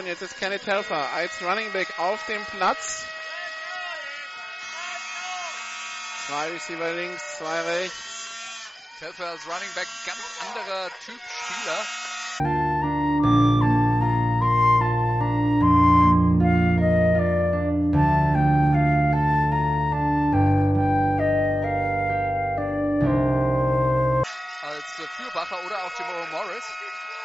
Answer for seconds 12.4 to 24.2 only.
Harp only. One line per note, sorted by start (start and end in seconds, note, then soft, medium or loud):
12.40 13.26 D2 soft
12.40 13.61 A#3 soft
12.40 12.82 D4 soft
12.40 14.40 A#4 medium
12.44 14.01 F4 medium
12.83 15.19 D4 soft
13.23 17.13 A#1 medium
13.62 16.00 A#3 soft
14.02 14.79 F4 soft
14.42 16.76 A#4 medium
14.80 16.39 F4 soft
15.20 17.52 D4 medium
15.60 17.97 F2 soft
16.01 17.97 A#3 soft
16.40 17.14 F4 medium
16.78 17.97 A#4 soft
17.15 18.71 F4 medium
17.53 19.90 D4 soft
17.93 20.36 D2 medium
18.34 20.36 A3 medium
18.72 19.50 F4 soft
19.12 20.36 A4 medium
19.51 23.11 F4 soft
19.92 22.56 D4 soft
20.32 23.11 G1 medium
20.75 23.00 G3 soft
21.18 22.08 G4 soft
21.62 23.03 A#4 soft
22.09 23.03 G4 soft
22.58 23.11 D4 soft
23.01 24.24 C2 soft
23.01 24.24 G3 soft
23.01 24.24 D#4 soft
23.01 24.24 G4 soft
23.05 24.24 A#4 soft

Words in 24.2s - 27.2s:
als Fürbacher oder auch Jamal Morris.